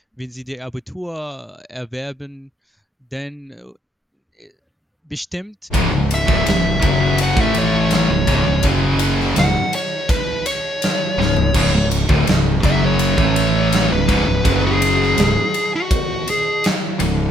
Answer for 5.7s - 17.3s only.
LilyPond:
<<
  \new Staff \with { instrumentName = "Lead electric guitar" } { \time 4/4 \key cis \minor \tempo 4 = 83 r8 e''4. fis''16 e''16 cis''8 cis''4 | r4 fis''8 cis''8 b'8 cis''4.~ | cis''8 r4 e''16 cis''4. b'8.~ | b'16 gis'4. fis'8. gis'8 r4 | }
  \new Staff \with { instrumentName = "Distorted electric guitar" } { \clef bass \time 4/4 \key cis \minor <cis, gis,>16 <cis, gis,>8 <d, a,>16 <cis, gis,>8 <fis, cis fis>8. <a, e a>4 <cis, gis,>16 <cis, gis,>16 <cis, gis,>16 | <fis, cis fis>4 <cis, gis,>16 r2 r16 <cis, gis,>8 | <cis, gis,>16 <cis, gis,>8 <d, a,>16 <cis, gis,>8 <fis, cis fis>8. <a, e a>4 <cis, gis,>16 <cis, gis,>16 <cis, gis,>16 | <fis, cis fis>4 <cis, gis,>16 r2 r16 <cis, gis,>8 | }
  \new Staff \with { instrumentName = "Distorted electric guitar" } { \clef bass \time 4/4 \key cis \minor <cis, gis,>16 <cis, gis,>8 <d, a,>16 <cis, gis,>8 <fis, cis fis>8. <a, e a>4 <cis, gis,>16 <cis, gis,>16 <cis, gis,>16 | <fis, cis fis>4 <cis, gis,>16 r2 r16 <cis, gis,>8 | <cis, gis,>16 <cis, gis,>8 <d, a,>16 <cis, gis,>8 <fis, cis fis>8. <a, e a>4 <cis, gis,>16 <cis, gis,>16 <cis, gis,>16 | <fis, cis fis>4 <cis, gis,>16 r2 r16 <cis, gis,>8 | }
  \new Staff \with { instrumentName = "Fingered electric bass" } { \clef bass \time 4/4 \key cis \minor cis,,16 cis,,8 d,,16 cis,,8 fis,,8. a,,4 cis,,16 cis,,16 cis,,16 | fis,,4 cis,,16 r2 r16 cis,,8 | cis,,16 cis,,8 d,,16 cis,,8 fis,,8. a,,4 cis,,16 cis,,16 cis,,16 | fis,,4 cis,,16 r2 r16 cis,,8 | }
  \new DrumStaff \with { instrumentName = "Drums" } \drummode { \time 4/4 <bd cymr>8 cymr16 <bd sn>16 <cymr sn>8 <bd cymr>8 cymr16 bd16 cymr8 <cymr sn>8 <bd cymr sn>8 | <bd cymr>8 cymr16 sn16 <cymr sn>8 cymr8 <bd cymr>8 cymr8 <cymr sn>8 sn16 tomfh16 | <cymc bd>8 cymr16 <bd sn>16 <cymr sn>8 <bd cymr>8 cymr16 bd16 cymr8 <cymr sn>8 <bd cymr sn>8 | <bd cymr>8 cymr16 sn16 <cymr sn>8 cymr8 <bd cymr>8 cymr8 <cymr sn>8 cymr8 | }
>>